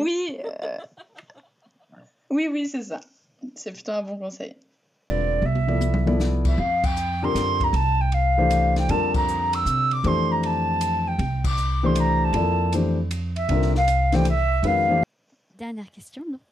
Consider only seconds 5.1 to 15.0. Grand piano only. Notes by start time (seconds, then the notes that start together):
Already playing: D3 G3 C4 F4 B4
5.67 F3 B3 E4 A4 D5
6.06 F3 B3 E4 A4 D5
7.23 D3 C4 F4 G4 A#4
8.37 E3 A3 D4 G4 C5
8.89 D3 G3 C4 F4 A#4
10.05 E3 A3 D4 G4 C5
11.83 E3 A3 D4 G4 C5
12.34 F3 A#3 E4 A4 D5
12.74 E3 A3 D4 G4 C5
13.50 D3 G3 C4 F4 A#4
14.13 E3 A3 D4 G4 C5
14.63 D#3 G#3 C#4 F#4 B4
14.89 E3 A3 D4 G4 C5